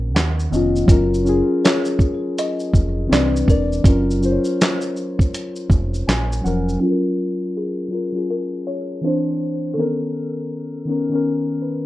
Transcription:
Already playing: A#1 D#3 B3 C#4 A#4
0.15 D#2 F#5, snare, clap, closed hi-hat, shaker
0.40 shaker
0.50 F1 D#3 B3 C#4 D#5, shaker
0.56 F4
0.76 shaker
0.86 F#1 F#3 C#4 F4, kick, closed hi-hat, shaker
0.91 A#4
1.14 shaker
1.23 F#3 C#4 F4, shaker
1.29 G#4
1.65 C#5, snare, clap, closed hi-hat, shaker
1.85 shaker
1.99 kick, shaker
2.38 D#5, closed hi-hat, shaker
2.60 shaker
2.74 F1, kick, shaker
3.07 E3 C4
3.11 C2 D4 B4 D5, snare, clap, closed hi-hat, shaker
3.36 shaker
3.45 E1 E3 C4 D4, kick
3.50 A#4 D5, shaker
3.73 shaker
3.83 F#1 F#3 C#4 F4, kick, closed hi-hat, shaker
3.89 A#4
4.11 shaker
4.19 F#3 C#4 F4, shaker
4.25 C5
4.32 C#5
4.45 shaker
4.61 snare, clap, closed hi-hat, shaker
4.81 shaker
4.97 shaker
5.19 kick, shaker
5.34 closed hi-hat, shaker
5.56 shaker
5.70 F1, kick, shaker
5.94 shaker
6.07 A#1 G#5, snare, clap, closed hi-hat, shaker
6.32 shaker
6.41 F1 F#3 C#4 F#5
6.45 F3 A#4, shaker
6.69 shaker
6.78 F#3 C#4 F4
6.84 A4
6.91 A#4
7.57 G#4
7.88 F#3 C#4 F4
7.94 A#4
8.12 F#3 C#4 F4
8.18 G#4
8.30 A#4
8.67 C#5
9.01 E3 C4 D4 C5
9.07 C5
9.74 D#3 B3 A4
9.78 C#4 A#4
10.85 D#3 B3 C#4
10.91 A#4
11.09 D#3 B3 C#4
11.15 A#4
11.62 B4

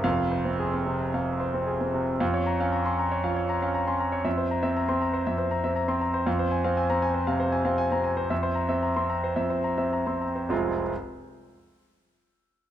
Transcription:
0.03 F1 F2 F5
0.32 C5
0.45 C4
0.60 G#4
0.74 C4
0.86 C3
1.14 C3 F5
1.40 C5
1.54 C4
1.67 G#4
1.81 C4
1.94 C3
2.20 F2 F5
2.34 C#5
2.46 A#5
2.60 C#4 F5
2.72 A#5
2.85 C#4 C6
2.99 A#5
3.12 C#5
3.24 F3 F5
3.36 C#5
3.49 A#5
3.62 C#4 F5
3.74 A#5
3.87 C#4 C6
4.00 A#5
4.12 C#5
4.25 F2 E5
4.38 C5
4.51 A#5
4.63 C4 E5
4.77 A#5
4.88 C4 C6
5.01 A#5
5.13 C5
5.27 F2 E5
5.38 C5
5.51 A#5
5.64 C4 E5
5.76 A#5
5.88 C4 C6
6.01 A#5
6.14 C5
6.26 F2 F5
6.39 C5
6.51 G#5
6.64 C4 F5
6.77 G#5
6.90 C4 A#5
7.02 G#5
7.14 C5
7.27 C3 F5
7.40 C5
7.52 G#5
7.65 C4 F5
7.78 G#5
7.92 C4 A#5
8.04 G#5
8.17 C5
8.30 F2 E5
8.43 C5
8.55 A#5
8.69 C4 E5
8.83 A#5
8.96 C4 C6
9.09 A#5
9.24 C5
9.36 F2 E5
9.50 C5
9.64 A#5
9.78 C4 E5
9.93 A#5
10.07 C4 C6
10.21 A#5
10.36 C5
10.49 F1 C2 F3 G#3 C4 F4

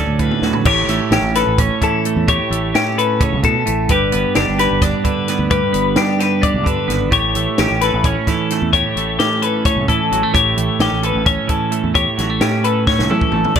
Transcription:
Already playing: D2 D3 F#3 C#4 A4 D5
0.07 D2
0.19 A2 B4, kick, closed hi-hat
0.31 high tom
0.42 D2 F#3, snare
0.53 floor tom
0.65 A1 A2 G4 C#5, kick, crash
0.88 A1 A3, snare, closed hi-hat
1.11 A1 C#4 G4, snare, closed hi-hat
1.22 A1
1.35 A4 B4, snare, closed hi-hat
1.47 A1
1.58 C#4 C#5, kick, closed hi-hat
1.82 E3 A4, kick, closed hi-hat
2.05 A3, closed hi-hat
2.16 E2
2.28 A2 G4 C#5, kick, closed hi-hat
2.50 A1 A3, closed hi-hat
2.74 A2 C#4 G4, snare, closed hi-hat
2.98 A4 B4, closed hi-hat
3.20 C#3 C#5, kick, closed hi-hat
3.33 C#2
3.43 A2 B2 A4, kick, closed hi-hat
3.66 A1 A2, closed hi-hat
3.89 G1 G2 G4 B4, kick, closed hi-hat
4.12 G1 B3, closed hi-hat
4.35 G1 D4 G4, snare, closed hi-hat
4.49 G1
4.59 G4 B4, snare, closed hi-hat
4.71 G1
4.82 D4 D5, kick, snare, closed hi-hat
5.04 D3 B4, kick, closed hi-hat
5.28 B3, snare, closed hi-hat
5.39 D2
5.50 G2 G4 B4, kick, closed hi-hat
5.73 G1 B3, closed hi-hat
5.96 G2 D4 G4, snare, closed hi-hat
6.20 G4 B4, snare, closed hi-hat
6.42 D4 D5, kick, closed hi-hat
6.54 C#2
6.64 G2 D3 B4, kick, closed hi-hat
6.88 G#1 B3, snare, closed hi-hat
7.11 A1 A2 G4 C#5, kick, closed hi-hat
7.35 A1 A3, closed hi-hat
7.58 A1 C#4 G4, snare, closed hi-hat
7.71 A1
7.81 A4 B4, snare, closed hi-hat
7.94 A1
8.04 C#4 C#5, kick, closed hi-hat
8.27 E3 A4, kick, snare, closed hi-hat
8.50 A3, snare, closed hi-hat
8.62 E2
8.73 A2 G4 C#5, kick, closed hi-hat
8.96 A1 A3, closed hi-hat
9.19 A2 C#4 G4, snare, closed hi-hat
9.42 A4 B4, closed hi-hat
9.65 C#4 C#5, kick, closed hi-hat
9.76 C#2
9.88 A2 E3 A4, kick, closed hi-hat
10.12 A1 F#3, closed hi-hat
10.23 A3
10.34 A1 A2 G4 C#5, kick, closed hi-hat
10.57 A1 A3, closed hi-hat
10.79 A1 C#4 G4, snare, closed hi-hat
10.92 A1
11.03 A4 B4, closed hi-hat
11.15 A1
11.26 C#4 C#5, kick, closed hi-hat
11.47 E3 A4, kick, closed hi-hat
11.72 A3, closed hi-hat
11.84 E2
11.94 A2 G4 C#5, kick, closed hi-hat
12.17 A1 F#3, snare, closed hi-hat
12.30 A3
12.41 A2 C#4 G4, snare, closed hi-hat
12.64 A4 B4, closed hi-hat
12.87 C#4 C#5, kick, snare
12.99 C#2, snare
13.10 A2 E3 A4, mid tom
13.21 kick
13.32 A1 A3, floor tom
13.45 floor tom
13.55 G1 G2, kick, crash

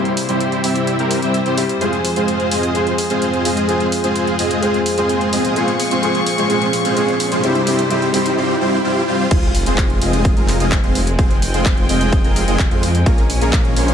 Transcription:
Already playing: C3 G3 C4 E4 G4 C5
0.05 closed hi-hat
0.17 open hi-hat
0.29 G3 C4 E4 G4 C5, closed hi-hat
0.40 closed hi-hat
0.52 closed hi-hat
0.64 G3 C4 E4 G4 E5, open hi-hat
0.75 closed hi-hat
0.87 closed hi-hat
0.99 G3 C4 E4 G4 A#4, closed hi-hat
1.11 open hi-hat
1.22 G3 C4 E4 G4 E5, closed hi-hat
1.34 closed hi-hat
1.46 G3 C4 E4 G4 C5, closed hi-hat
1.57 G3 C4 E4 G4, open hi-hat
1.69 closed hi-hat
1.80 F2 F3 G#3 C4 F4 G#4 C5, closed hi-hat, riser
1.93 closed hi-hat
2.05 open hi-hat
2.16 G#3 C4 F4 G#4 C5, closed hi-hat
2.28 closed hi-hat
2.40 closed hi-hat
2.51 G#3 C4 F4 G#4 D#5, open hi-hat
2.63 closed hi-hat
2.74 G#3 C4 F4 G#4 C5, closed hi-hat
2.87 closed hi-hat
2.98 open hi-hat
3.10 G#3 C4 F4 G#4 C5, closed hi-hat
3.22 closed hi-hat
3.34 closed hi-hat
3.45 G#3 C4 F4 G#4 D#5, open hi-hat
3.57 closed hi-hat
3.68 G#3 C4 F4 G#4 C5, closed hi-hat
3.80 closed hi-hat
3.92 open hi-hat
4.04 G#3 C4 F4 G#4 C5, closed hi-hat
4.16 closed hi-hat
4.27 closed hi-hat
4.39 G#3 C4 F4 G#4 D#5, open hi-hat
4.51 closed hi-hat
4.61 G#3 C4 F4 G#4 C5, closed hi-hat
4.74 closed hi-hat
4.86 open hi-hat
4.98 G#3 C4 F4 G#4 C5, closed hi-hat
5.09 closed hi-hat
5.21 closed hi-hat
5.33 G#3 C4 F4 G#4 D#5, open hi-hat
5.45 closed hi-hat
5.55 A#2 F3 G#3 C4 F4 G#4 C5 C#6, closed hi-hat
5.68 closed hi-hat
5.80 open hi-hat
5.91 G#3 C4 F4 G#4 C5, closed hi-hat
6.02 G#3 C4 F4 G#4 C5, closed hi-hat
6.15 closed hi-hat
6.26 open hi-hat
6.38 G#3 C4 F4 G#4 C5, closed hi-hat
6.49 G#3 C4 F4 G#4 C5, closed hi-hat
6.62 closed hi-hat
6.73 open hi-hat
6.85 G#3 C4 F4 G#4 C5, closed hi-hat
6.96 G#3 C4 F4 G#4 C5, closed hi-hat
7.08 closed hi-hat
7.20 open hi-hat
7.32 G#3 C4 F4 G#4 C5, closed hi-hat
7.43 C3 G3 C4 E4 G4 C5, closed hi-hat
7.55 closed hi-hat
7.66 G3 C4 E4 G4 C5, open hi-hat
7.79 closed hi-hat
7.89 G3 C4 E4 G4 C5, closed hi-hat
8.02 closed hi-hat
8.13 G3 C4 E4 G4 C5, open hi-hat
8.26 closed hi-hat
8.37 G3 C4 F4 G4 C5
8.61 G3 C4 F4 G4 C5
8.84 G3 C4 F4 G4 C5
9.08 G3 C4 F4 G4 C5
9.31 F1 G#3 C4 F4 G#4 C5, kick, closed hi-hat, crash, sub drop
9.43 closed hi-hat
9.55 open hi-hat
9.66 F1 G#3 C4 F4 G#4 C5, closed hi-hat
9.78 kick, clap, closed hi-hat
9.90 closed hi-hat
10.01 F1 G#3 C4 F4 G#4 D#5, open hi-hat
10.13 closed hi-hat
10.25 kick, closed hi-hat
10.37 F1 G#3 C4 F4 G#4 A#4, closed hi-hat
10.48 clap, open hi-hat
10.60 F1 G#3 C4 F4 G#4 D#5, closed hi-hat
10.72 kick, clap, closed hi-hat
10.83 F1 G#3 C4 F4 G#4 C5, closed hi-hat
10.95 open hi-hat
11.07 closed hi-hat
11.19 F1 G#3 C4 F4 G#4 C5 G5, kick, closed hi-hat
11.31 closed hi-hat
11.42 open hi-hat
11.54 F1 G#3 C4 F4 G#4 C5, closed hi-hat
11.66 kick, clap, closed hi-hat
11.78 closed hi-hat
11.89 F1 G#3 C4 F4 G#4 D#5, open hi-hat
12.01 closed hi-hat
12.12 kick, closed hi-hat
12.24 F1 G#3 C4 F4 G#4 A#4, closed hi-hat
12.36 open hi-hat
12.48 F1 G#3 C4 F4 G#4 D#5, closed hi-hat
12.59 kick, clap, closed hi-hat
12.71 F2 G#3 C4 F4 G#4 C5, closed hi-hat
12.83 open hi-hat
12.95 closed hi-hat
13.06 A#1 A#3 C#4 F4 G#4 A#4, kick, closed hi-hat
13.18 closed hi-hat
13.30 open hi-hat
13.41 A#1 A#3 C#4 F4 G#4 A#4, closed hi-hat
13.53 kick, clap, closed hi-hat
13.65 closed hi-hat
13.77 A#1 A#3 C#4 F4 G#4 C5, open hi-hat
13.88 closed hi-hat

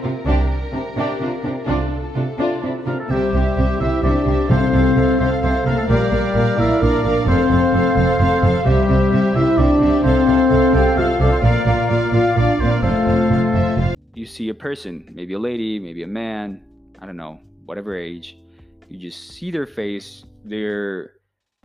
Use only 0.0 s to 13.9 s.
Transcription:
Already playing: A#4
0.03 C3 C4 F4
0.26 C2 C3 D4 G4
0.73 C3 D4 G4
0.97 C3 D4 G4
1.21 C3 D4 F4
1.44 C3 D4 G4
1.66 C2 C3 D4 F4 A4
2.15 C3 D4 F4
2.38 C3 D4 F4
2.62 C3 D4 E4
2.86 C3 A#3 D4 F4 A#4
3.00 A3 A4
3.09 C2 C3 G3 G4 C5 E5
3.33 C2 C3 G4 C5 E5
3.56 C2 C3 G4 C5 E5
3.79 C2 C3 E4 G4 C5 E5
4.02 C2 C3 D4 G4 C5 D5 E5
4.26 C2 C3 G4 C5 E5
4.49 C2 C3 C4 A4 C5 F5
4.73 C2 C3 A4 C5 F5
4.96 C2 C3 A4 C5 F5
5.19 C2 C3 C4 A4 C5 F5
5.42 C2 C3 C4 A4 C5 F5
5.65 C2 C3 A#3 A4 A#4 C5 F5
5.78 A3 A4
5.89 A#1 A#2 G3 G4 A#4 D5 F5
6.11 A#1 A#2 A#4 D5 F5
6.34 A#1 A#2 A#4 D5 F5
6.57 A#1 A#2 E4 A#4 D5 E5 F5
6.82 A#1 A#2 D4 A#4 D5 F5
7.04 A#1 A#2 A#4 D5 F5
7.27 F1 F2 C4 A4 C5 F5
7.50 F1 F2 A4 C5 F5
7.73 F1 F2 A4 C5 F5
7.96 F1 F2 C4 A4 C5 F5
8.19 F1 F2 C4 A4 C5 F5
8.43 F1 F2 A4 C5 F5
8.65 C2 C3 G3 G4 C5 E5
8.89 C2 C3 G4 C5 E5
9.12 C2 C3 G4 C5 E5
9.35 C2 C3 E4 G4 C5 E5
9.58 C2 C3 D4 G4 C5 D5 E5
9.81 C2 C3 G4 C5 E5
10.04 C2 C3 C4 A4 C5 F5
10.26 C2 C3 A4 C5 F5
10.49 C2 C3 A4 C5 F5
10.72 C2 C3 G4 A4 C5 F5 G5
10.96 C2 C3 F4 A4 C5 F5
11.18 C2 C3 D4 A4 C5 D5 F5
11.32 C4 C5
11.42 A#1 A#2 A#3 F4 A#4 D5 F5
11.66 A#1 A#2 F4 D5 F5
11.89 A#1 A#2 F4 D5 F5
12.11 A#1 A#2 F4 D5 F5
12.36 A#1 A#2 D4 F4 D5 F5
12.59 A#1 A#2 C4 F4 C5 D5 F5
12.71 A#3 A#4
12.82 F1 F2 A3 F4 A4 C5 F5
13.06 F1 F2 F4 C5 F5
13.29 F1 F2 F4 C5 F5
13.54 F1 F2 F4 C5 E5
13.77 F1 F2 F4 C5 F5

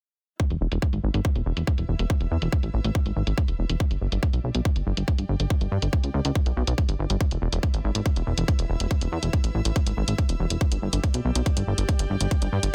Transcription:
0.40 E4, kick, closed hi-hat
0.50 E1, closed hi-hat
0.61 E1
0.72 E1 B4, closed hi-hat
0.82 kick, closed hi-hat
0.93 G#1, closed hi-hat
0.99 E5
1.04 G#1
1.14 G#1, closed hi-hat
1.25 kick, closed hi-hat
1.35 E1, closed hi-hat
1.46 E1
1.57 E1 E6, closed hi-hat
1.67 kick, closed hi-hat
1.78 E1, closed hi-hat
1.89 E1
1.99 E1, closed hi-hat
2.10 kick, closed hi-hat
2.21 E1, closed hi-hat
2.31 E2
2.42 E1, closed hi-hat
2.52 kick, closed hi-hat
2.63 A1, closed hi-hat
2.74 A1
2.84 A1, closed hi-hat
2.95 kick, closed hi-hat
3.06 G#1, closed hi-hat
3.16 G#1
3.27 G#1, closed hi-hat
3.38 kick, closed hi-hat
3.48 E1, closed hi-hat
3.59 E1
3.69 E1, closed hi-hat
3.80 G4, kick, closed hi-hat
3.86 D5
3.91 G1, closed hi-hat
4.01 G1
4.12 G1, closed hi-hat
4.23 kick, closed hi-hat
4.33 B1, closed hi-hat
4.44 B1
4.55 B1, closed hi-hat
4.65 kick, closed hi-hat
4.76 G1, closed hi-hat
4.82 G5
4.87 G1
4.97 G1, closed hi-hat
5.08 kick, closed hi-hat
5.18 G1, closed hi-hat
5.29 G1
5.40 G1, closed hi-hat
5.50 kick, closed hi-hat
5.61 G1, closed hi-hat
5.72 G2
5.82 G1, closed hi-hat
5.93 kick, closed hi-hat
6.04 C#2, closed hi-hat
6.14 C#2
6.25 C#2, closed hi-hat
6.35 kick, closed hi-hat
6.46 B1, closed hi-hat
6.57 B1
6.67 B1, closed hi-hat
6.78 kick, closed hi-hat
6.89 G1, closed hi-hat
6.99 G1
7.10 G1, closed hi-hat
7.21 E4, kick, closed hi-hat
7.31 E1, closed hi-hat
7.42 E1
7.52 E1 B4 E5, closed hi-hat
7.63 kick, closed hi-hat
7.74 G#1, closed hi-hat
7.83 G#1 E6
7.95 G#1, closed hi-hat
8.06 kick, closed hi-hat
8.16 E1, closed hi-hat
8.27 E1
8.38 E1, closed hi-hat
8.48 kick, closed hi-hat
8.59 E1, closed hi-hat
8.69 E1
8.80 E1, closed hi-hat
8.91 kick, closed hi-hat
9.01 E1, closed hi-hat
9.12 E2
9.23 E1, closed hi-hat
9.33 kick, closed hi-hat
9.44 A1, closed hi-hat
9.55 A1
9.65 A1, closed hi-hat
9.76 kick, closed hi-hat
9.86 G#1, closed hi-hat
9.97 G#1
10.08 G#1, closed hi-hat
10.18 kick, closed hi-hat
10.29 E1, closed hi-hat
10.40 E1
10.50 E1, closed hi-hat
10.61 G4, kick, closed hi-hat
10.72 G1, closed hi-hat
10.82 G1
10.93 G1, closed hi-hat
11.02 D5, kick, closed hi-hat
11.08 G5
11.14 B1, closed hi-hat
11.25 B1
11.35 B1, closed hi-hat
11.46 kick, closed hi-hat
11.57 G1, closed hi-hat
11.67 G1
11.78 G1, closed hi-hat
11.89 kick, closed hi-hat
11.99 G1, closed hi-hat
12.10 G1
12.21 G1, closed hi-hat
12.31 kick, closed hi-hat
12.42 G1, closed hi-hat
12.52 G2
12.63 G1, closed hi-hat

